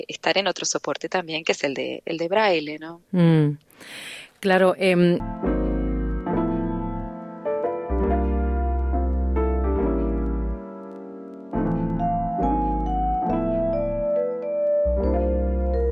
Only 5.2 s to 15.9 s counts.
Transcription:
Already playing: upright piano F3 A3 C4 E4
5.43 sub bass G#1, upright piano F#3 A#3 C4
5.48 upright piano D#4
6.26 upright piano F3 A3
6.32 sub bass D1, upright piano B3
6.37 upright piano E4
7.45 upright piano A4 D5
7.64 upright piano F4 B4
7.89 sub bass B1, upright piano D4 G4
7.99 upright piano G3 A#3
8.06 sub bass C2, upright piano D4
8.10 upright piano F4
8.93 upright piano C4 F4
9.36 upright piano E4 A4
9.64 upright piano D4 G4
9.75 upright piano G3 A#3
9.80 sub bass A1, upright piano C#4
9.86 upright piano E4
11.53 sub bass D1, upright piano F3 A3 C4
11.58 upright piano D#4
11.65 upright piano E3
11.99 vibraphone F5
12.38 sub bass G#1, upright piano F#3 A#3 C4
12.43 upright piano D4, vibraphone G#5
12.50 upright piano D#4
12.86 vibraphone F#5
13.22 upright piano F3 A3
13.28 sub bass D1, upright piano B3, vibraphone E5
13.33 upright piano E4
13.73 vibraphone D5
14.16 vibraphone B4
14.43 vibraphone D5
14.85 sub bass B1
14.96 upright piano G3 A#3
15.02 sub bass C2, upright piano D4, vibraphone C5
15.07 upright piano E4
15.14 upright piano F4
15.74 vibraphone A#4

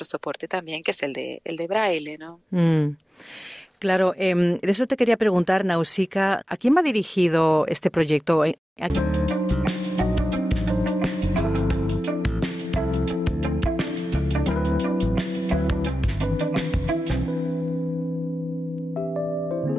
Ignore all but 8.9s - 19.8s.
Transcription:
8.95 fingered electric bass D2, tine electric piano F#3 D4 D#4, clean electric guitar C4, closed hi-hat
8.99 tine electric piano C5
9.14 closed hi-hat
9.28 clean electric guitar D4, closed hi-hat
9.49 fingered electric bass C2, closed hi-hat
9.65 muted clean electric guitar stroke, snare
9.84 closed hi-hat
9.97 fingered electric bass A#1, tine electric piano F#3 D4 D#4 D#5, clean electric guitar F#4, closed hi-hat
10.17 clean electric guitar D4, kick, closed hi-hat
10.32 clean electric guitar C4, muted fingered electric bass stroke, closed hi-hat
10.51 fingered electric bass A1, kick, snare, closed hi-hat
10.66 tine electric piano F#3 D4 D#4 C5, muted clean electric guitar stroke, closed hi-hat
10.86 clean electric guitar D4, closed hi-hat
11.02 muted clean electric guitar stroke, muted fingered electric bass stroke, snare
11.22 fingered electric bass F#1, closed hi-hat
11.34 fingered electric bass G1, tine electric piano F3 C4 E4 G#4, clean electric guitar E4, closed hi-hat
11.45 tine electric piano A4
11.55 clean electric guitar C4, closed hi-hat
11.70 clean electric guitar C4, kick, closed hi-hat
11.89 closed hi-hat
12.04 clean electric guitar D4, closed hi-hat
12.25 fingered electric bass A1, kick, closed hi-hat
12.42 snare
12.59 closed hi-hat
12.73 fingered electric bass C2, tine electric piano F3 C4 E4 A4, clean electric guitar E4, kick, closed hi-hat
12.94 closed hi-hat
13.08 muted clean electric guitar stroke, muted fingered electric bass stroke, closed hi-hat
13.26 fingered electric bass D2, kick, closed hi-hat
13.43 clean electric guitar C4, closed hi-hat
13.62 clean electric guitar E4, kick, closed hi-hat
13.79 clean electric guitar D4, snare
13.97 closed hi-hat
14.12 fingered electric bass C#2, muted clean electric guitar stroke, closed hi-hat
14.31 closed hi-hat
14.35 clean electric guitar D4
14.46 fingered electric bass D2, tine electric piano F#3 C4 E4 A#4, closed hi-hat
14.51 clean electric guitar C4
14.56 tine electric piano B4
14.65 closed hi-hat
14.80 closed hi-hat
14.84 clean electric guitar D4
15.00 fingered electric bass A1, closed hi-hat
15.17 muted clean electric guitar stroke, snare
15.35 closed hi-hat
15.49 fingered electric bass D2, tine electric piano F#3 C4 E4, clean electric guitar E4, closed hi-hat
15.54 tine electric piano B4
15.69 clean electric guitar D4, kick, closed hi-hat
15.84 fingered electric bass C2, clean electric guitar C4, closed hi-hat
16.03 fingered electric bass G1, kick, snare, closed hi-hat
16.19 tine electric piano D#3 C4 D4 B4, muted clean electric guitar stroke, closed hi-hat
16.26 tine electric piano E3
16.39 clean electric guitar D4, closed hi-hat
16.54 muted clean electric guitar stroke, muted fingered electric bass stroke, snare
16.73 fingered electric bass F1, kick, closed hi-hat
16.88 clean electric guitar E4, closed hi-hat
17.06 fingered electric bass B1, clean electric guitar C4, snare, closed hi-hat
17.21 tine electric piano E3 C4
17.25 tine electric piano D4 B4
18.96 tine electric piano G4 E5
19.16 tine electric piano D5
19.51 tine electric piano E4 C5
19.63 tine electric piano D3 A#3
19.68 tine electric piano C4 G#4

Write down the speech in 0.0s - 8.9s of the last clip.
soporte también, que es el de, el de braille, ¿no? Mm. Claro, em, de eso te quería preguntar, Nausicaa, ¿a quién va dirigido este proyecto? ¿A